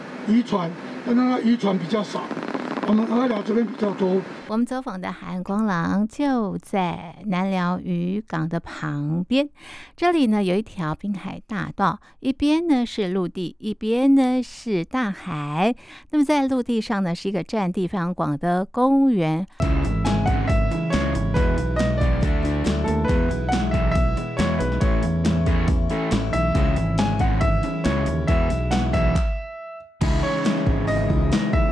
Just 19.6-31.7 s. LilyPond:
<<
  \new Staff \with { instrumentName = "Grand piano" } { \time 4/4 \key cis \minor \tempo 4 = 138 e''4 gis''8 fis''8 e''4 cis''4 | b'4 dis''8 d''2 a'8 | b'4 fis''8 e''8 e''4 cis''8 b'8 | cis''2 r4. e''8~ |
e''4 gis''8 fis''8 e''4 cis''4 | e''4 fis''8 e''2 r8 | r8 cis''4. dis''4. e''8 | }
  \new Staff \with { instrumentName = "Steel-string acoustic guitar" } { \time 4/4 \key cis \minor <cis e gis cis' e'>8 <gis cis' e'>8 <cis e gis cis' e'>8 <gis e'>8 <e gis cis' e'>8 <gis cis' e'>8 <cis e gis cis' e'>8 <gis cis' e'>8 | <e, b, e gis b e'>8 <e gis b e'>8 <e, b, e gis b e'>8 <e gis b e'>8 <fis a d' e'>8 <a d' e'>8 <d fis a d' e'>8 <a d' e'>8 | <e, b, e gis b e'>8 <e gis b e'>8 <e, b, e gis b e'>8 <e gis b e'>8 <e gis b e'>8 <e gis b e'>8 <e, b, e gis b e'>8 <e gis b e'>8 | <a, e a cis' e'>8 <a cis' e'>8 <a, e a cis' e'>8 <a cis' e'>8 <e a cis' e'>8 <a cis' e'>8 <a, e a cis' e'>8 <a cis' e'>8 |
<cis e gis cis' e'>8 <gis cis' e'>8 <cis e gis cis' e'>8 <gis cis' e'>8 <e gis cis' e'>8 <gis cis' e'>8 <cis e gis cis' e'>8 <gis cis' e'>8 | <e, b, e gis b e'>8 <e gis b e'>8 <e, b, e gis b e'>8 <e gis b e'>8 r2 | <cis e gis dis' e'>8 <gis dis' e'>8 <cis e gis dis' e'>8 <gis dis' e'>8 <e gis dis' e'>8 <gis dis' e'>8 <cis e gis dis' e'>8 <gis dis' e'>8 | }
  \new Staff \with { instrumentName = "Overdriven electric guitar" } { \clef bass \time 4/4 \key cis \minor <cis e gis>8 <cis e>8 <cis e>8 <cis e gis>8 <cis e>8 <cis e>8 <cis e gis>8 <cis e>8 | <e, b, e>8 <e, b,>8 <e, b,>8 <e, b, e>8 <d a d'>8 <d a d'>8 <d a>8 <d a>8 | <e, b, e>8 <e, b,>8 <e, b,>8 <e, b, e>8 <e, b,>8 <e, b,>8 <e, b, e>8 <e, b,>8 | <a, e a>8 <a, e>8 <a, e>8 <a, e a>8 <a, e>8 <a, e a>8 <a, e>8 <a, e>8 |
<cis e gis>8 <cis e>8 <cis e>8 <cis e gis>8 <cis e>8 <cis e>8 <cis e gis>8 <cis e>8 | <e, b, e>8 <e, b,>8 <e, b,>8 <e, b, e>8 r2 | <cis e gis cis' e'>1 | }
  \new Staff \with { instrumentName = "Fingered electric bass" } { \clef bass \time 4/4 \key cis \minor cis,8 gis,,2 r8 cis,8 gis,,8 | e,8 b,,4. d,4 d,8 dis,8 | e,8 b,,2 r8 e,8 b,,8 | a,,8 e,2 r8 a,,8 b,,8 |
cis,8 gis,,2 r8 cis,8 dis,8 | e,8 b,,4. r2 | cis,8 r4 gis,,4 cis,8 r4 | }
  \new DrumStaff \with { instrumentName = "Drums" } \drummode { \time 4/4 <hho bd>8 hho8 <hho sn>8 <hho bd>8 <hho bd>8 hho8 <hho sn>8 hho8 | <hho bd>8 hho8 <hho sn>8 <hho bd>8 <hho bd>8 hho8 <hho sn>8 hho8 | <hho bd>8 hho8 <hho sn>8 <hho bd>8 <hho bd>8 hho8 <hho sn>8 hho16 sn16 | <hho bd>8 hho8 <hho sn>8 <hho bd>8 <hho bd>8 hho8 <hho sn>8 hho8 |
<hho bd>8 hho8 <hho sn>8 <hho bd>8 <hho bd>8 hho8 <hho sn>8 hho8 | <hho bd>8 hho8 <hho sn>8 <hho bd>8 <hc bd>4 r4 | <cymc hho bd>4 <hho sn>16 sn16 bd8 hho8 bd8 <hho sn>8 bd8 | }
>>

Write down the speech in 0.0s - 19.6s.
渔船，但那渔船比较少。我们鹅寮这边比较多。我们走访的海岸光廊就在南寮渔港的旁边，这里呢有一条滨海大道，一边呢是陆地，一边呢是大海。那么在陆地上呢是一个占地非常广的公园，